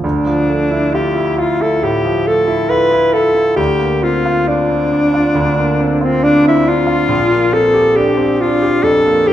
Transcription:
0.04 grand piano D2, alto saxophone D4
0.26 grand piano F3
0.50 grand piano A3
0.71 grand piano E4
0.94 grand piano F4, alto saxophone G4
1.16 grand piano E4
1.38 grand piano F4, alto saxophone F4
1.61 grand piano E4, alto saxophone A4
1.83 grand piano A2, alto saxophone G4
2.05 grand piano F3
2.27 grand piano A3, alto saxophone A4
2.48 grand piano E4
2.70 grand piano F4, alto saxophone B4
2.92 grand piano E4
3.13 grand piano F4, alto saxophone A4
3.34 grand piano E4
3.56 grand piano D2, alto saxophone G4
3.79 grand piano A#3
4.02 grand piano C4, alto saxophone F4
4.26 grand piano F4
4.47 grand piano D4, alto saxophone D4
4.70 grand piano C4
4.93 grand piano D4
5.14 grand piano F4
5.35 grand piano D2
5.57 grand piano A#3
5.80 grand piano C4
6.01 alto saxophone C4, grand piano F4
6.23 grand piano D4, alto saxophone D4
6.44 grand piano C4, alto saxophone E4
6.66 grand piano D4, alto saxophone F4
6.87 grand piano F4
7.08 grand piano A#1
7.30 grand piano A#3
7.52 grand piano C4, alto saxophone A4
7.74 grand piano G4
7.96 grand piano D4, alto saxophone G4
8.17 grand piano C4
8.41 grand piano D4, alto saxophone F4
8.62 grand piano G4
8.83 grand piano F2, alto saxophone A4
9.06 grand piano A#3
9.26 grand piano C4, alto saxophone G4

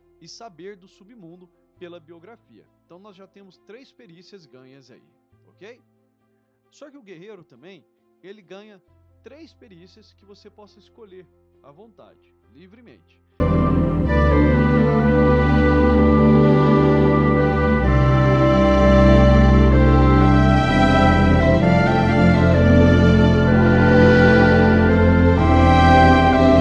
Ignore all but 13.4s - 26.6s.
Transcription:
Already playing: double bass section E1, cello section E2, harp E2 C3 D3 E3 G3 C4, french horn section C3 D4, viola section G3 C4, violin section B4 D5, clarinet D5, oboe C6, flute section D6
13.60 harp D4
13.83 harp E3
14.07 double bass section D2, cello section D2, harp D3, viola section B3 D4, french horn section D4 B4, violin section B4 D5, clarinet D5, oboe B5, flute section D6
14.31 harp B3, violin section A4 C5, clarinet C5
14.53 harp C4, violin section G4 B4, clarinet B4
14.77 harp B3, violin section F4 A4, clarinet A4
14.99 viola section B3 D4, violin section G4 B4, clarinet B4, oboe B5, flute section D6
15.25 harp B3
15.50 harp G4
15.95 harp D3, viola section A3 B3, violin section D4 G4, clarinet G4, oboe B5, flute section D6
16.45 viola section G3, harp E4
16.68 harp B3
16.90 harp A3, viola section B3
17.15 harp B3
17.36 viola section D4, violin section G4 B4, harp G4, clarinet B4
17.62 harp B3
17.83 double bass section C2, cello section C2, harp C3, viola section G3 E4, french horn section G3 D4, violin section G4 D5, clarinet D5, oboe C6, flute section E6
18.09 harp G3
18.32 harp A3
18.55 harp G3
18.78 harp F3, viola section A3 E4
19.01 harp G3
19.25 viola section D4, harp E4
19.49 harp G3
19.72 harp C3, violin section G4 C5, clarinet C5, oboe C6, flute section E6
19.97 harp C4
20.22 violin section E5 G5, clarinet G5
20.45 harp G3
20.68 double bass section E1, cello section E2, viola section G3 C4, harp F4, oboe B5
21.15 viola section C4, harp E4
21.38 harp G3, violin section C5 E5, clarinet E5
21.61 double bass section F1, cello section F2, harp F3, french horn section F3 A3, viola section A3 D4, violin section D5 F5, clarinet F5, oboe A5, flute section F6
21.86 harp C4, violin section E5 G5, clarinet G5
22.08 harp D4, violin section D5 F5, clarinet F5
22.34 violin section C5 E5, clarinet E5
22.54 harp B3, viola section B3, violin section A4 D5, clarinet D5, oboe A5, flute section F6
22.79 harp C4
23.03 viola section A3
23.25 harp C4
23.47 harp F3, viola section D4 F4, violin section G4 B4, clarinet B4
23.71 harp F4
23.94 viola section E4, harp G4
24.17 harp C4
24.41 viola section D4
24.65 harp C4
24.88 viola section C4, violin section A4 C5, clarinet C5
25.13 harp C4
25.36 double bass section E1, cello section E2, harp E3, viola section C4 E4, french horn section C4 D4, violin section E5 G5, clarinet G5, oboe C6, flute section D6
25.61 harp C4
25.85 harp D4, viola section G4
26.10 harp C4
26.32 violin section C5 E5, clarinet E5, oboe C6, flute section D6

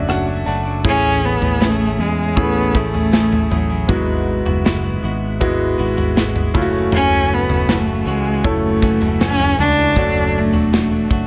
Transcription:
Already playing: fingered electric bass F#1, cello A3, grand piano C#4 D4 F#4 D5 E5
0.08 clean electric guitar F#2 C#3 F#3 A3 D4 F#4, grand piano F#5, cross-stick
0.27 clean electric guitar F#3 A3 D4 F#4
0.46 fingered electric bass F#1, clean electric guitar F#3 A3 D4 F#4, grand piano A5
0.65 clean electric guitar F#3 A3 D4 F#4
0.84 fingered electric bass A1, grand piano A2 E3 C#4 E4 G#4, clean electric guitar A3 C#4 E4 G#4, cello C#4, kick, floor tom, crash
1.25 cello B3
1.41 fingered electric bass A1, clean electric guitar C#4 E4 G#4, floor tom
1.60 clean electric guitar A3 C#4 E4 G#4, cello A3, snare
1.98 fingered electric bass E2, cello G#3, clean electric guitar C#4 E4 G#4
2.36 fingered electric bass A1, grand piano A3 C#4 E4 G#4, cello B3, kick, floor tom
2.74 clean electric guitar A3 C#4 E4 G#4, cello A3, kick
2.94 clean electric guitar C#4 E4 G#4, floor tom
3.12 clean electric guitar A3 C#4 E4 G#4, snare
3.33 floor tom
3.50 fingered electric bass A1, cello F#3, clean electric guitar A3 C#4 E4 G#4, floor tom
3.70 clean electric guitar C#4 E4 G#4
3.88 fingered electric bass G#1, grand piano G#2 G#3 B3 E4 F#4, clean electric guitar G#3 B3 E4 F#4, kick, floor tom
4.46 fingered electric bass F#1, clean electric guitar B3 E4 F#4, floor tom
4.65 clean electric guitar G#3 B3 E4 F#4, snare
4.84 clean electric guitar B3 E4 F#4
5.03 fingered electric bass G#1, clean electric guitar G#3 B3 E4 F#4
5.41 grand piano G#3 B3 E4 F#4, kick, floor tom
5.78 fingered electric bass G#1, clean electric guitar G#3 B3 E4 F#4
5.97 clean electric guitar B3 E4 F#4, floor tom
6.16 clean electric guitar G#3 B3 E4 F#4, snare
6.36 floor tom
6.54 fingered electric bass F#1, grand piano C#3 A3 C#4 E4 F4, clean electric guitar E3 A3 C#4 F#4, kick
6.62 grand piano F#4
6.73 clean electric guitar E3 A3 C#4 F#4
6.92 clean electric guitar F#2 C#3 E3 A3 C#4 F#4, cello C#4, floor tom
7.33 cello B3
7.49 fingered electric bass F#1, clean electric guitar E3 A3 C#4 F#4, floor tom
7.68 clean electric guitar F#2 C#3 E3 A3 C#4 F#4, cello A3, snare
7.87 clean electric guitar E3 A3 C#4 F#4
8.06 fingered electric bass C#2, clean electric guitar E3 C#4 F#4, cello G#3
8.44 fingered electric bass F#1, grand piano A3 E4 A4 C#5, cello A3, kick, floor tom
8.82 clean electric guitar E3 A3 C#4 F#4, kick
9.01 clean electric guitar E3 A3 C#4 F#4, floor tom
9.20 clean electric guitar F#2 C#3 E3 A3 C#4 F#4, cello C#4, snare
9.40 floor tom
9.58 fingered electric bass C#2, clean electric guitar E3 A3 C#4 F#4, cello D4, floor tom
9.77 clean electric guitar E3 A3 F#4
9.96 fingered electric bass F#1, clean electric guitar F#2 F#3 A3 D4 F#4, grand piano F#3 A3 D4 F#4 C#5, kick, floor tom
10.37 cello A3
10.53 fingered electric bass E1, clean electric guitar F#3 A3 D4 F#4, floor tom
10.73 clean electric guitar F#2 C#3 F#3 A3 D4 F#4, snare
10.92 clean electric guitar F#3 A3 D4 F#4
11.11 fingered electric bass F#1, clean electric guitar F#3 A3 D4 F#4, kick

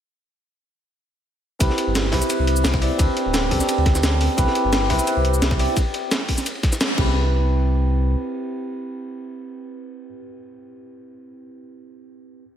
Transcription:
1.59 sub bass C2, tine electric piano C4 E4 G4 B4, kick, closed hi-hat, ride, shaker
1.70 snare
1.78 closed hi-hat, ride
1.87 sub bass G1
1.95 snare, closed hi-hat, ride, shaker
2.04 snare
2.11 sub bass C2, tine electric piano C4 E4 G4 B4, kick, snare, open hi-hat, ride
2.21 ride, shaker
2.30 closed hi-hat, ride, shaker
2.39 sub bass C2
2.47 closed hi-hat, ride
2.56 shaker
2.64 sub bass C2, snare, closed hi-hat, ride, shaker
2.74 kick, snare
2.81 tine electric piano C4 E4 G4 D5, open hi-hat, ride
2.98 sub bass D2, tine electric piano C4 D4 G4 B4, kick, closed hi-hat, ride, shaker
3.17 closed hi-hat, ride
3.26 sub bass D1
3.34 snare, closed hi-hat, ride, shaker
3.51 sub bass D2, tine electric piano C4 D4 G4 A4, kick, open hi-hat, ride
3.61 snare, shaker
3.69 closed hi-hat, ride, shaker
3.78 sub bass D2, ride
3.86 kick, snare, closed hi-hat, ride
3.95 snare, shaker
4.03 sub bass D2, snare, closed hi-hat, ride, shaker
4.21 open hi-hat, ride
4.37 sub bass C2, tine electric piano C4 E4 G4 B4, kick, closed hi-hat, ride, shaker
4.47 snare
4.55 closed hi-hat, ride
4.65 sub bass G1
4.73 snare, closed hi-hat, ride, shaker
4.83 snare
4.89 sub bass C2, tine electric piano C4 E4 G4 B4, kick, snare, open hi-hat, ride
4.99 ride, shaker
5.07 closed hi-hat, ride, shaker
5.16 sub bass C2
5.25 closed hi-hat
5.34 shaker
5.42 sub bass C2, snare, closed hi-hat, ride, shaker
5.51 kick, snare
5.59 tine electric piano C4 E4 G4 D5, open hi-hat, ride
5.77 kick, closed hi-hat, ride, shaker
5.94 closed hi-hat, ride
6.11 snare, closed hi-hat, ride, shaker
6.28 kick, open hi-hat, ride
6.38 snare, shaker
6.46 closed hi-hat, ride, shaker
6.55 ride
6.63 kick, snare, closed hi-hat, ride
6.73 snare, shaker
6.81 snare, closed hi-hat, ride, shaker
6.96 sub bass C2, tine electric piano C4 E4 G4 B4, kick, crash

